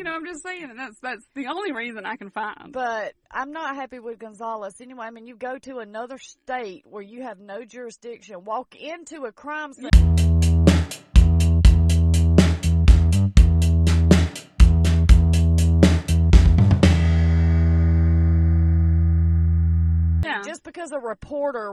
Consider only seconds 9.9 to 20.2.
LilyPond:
<<
  \new Staff \with { instrumentName = "Fingered electric bass" } { \clef bass \time 7/8 \key e \minor \tempo 4 = 122 e,2 r8 e,4 | e,2 e,8 e,8 g,16 r16 | e,2 r8 e,4 | e,2 e,8 e,8 g,16 r16 |
e,2.~ e,8~ | e,2.~ e,8 | }
  \new DrumStaff \with { instrumentName = "Drums" } \drummode { \time 7/8 <hh bd>8 hh8 hh8 <hh sn>8 hh8 <hh bd>8 hh8 | <hh bd>8 hh8 hh8 <hh sn>8 hh8 <hh bd sn>8 hh8 | <hh bd>8 hh8 <hh sn>8 <hh sn>8 hh8 <hh bd>8 <hh sn>8 | <hh bd>8 hh8 hh8 <hh sn>8 hh8 <bd sn>16 bd16 toml16 tomfh16 |
<rb sn tomfh>4. r4 r4 | r4. r4 r4 | }
>>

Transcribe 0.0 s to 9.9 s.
know, I'm just saying and that's that's the only reason I can find. But I'm not happy with Gonzaullas. Anyway, I mean, you go to another state where you have no jurisdiction, walk into a crime scene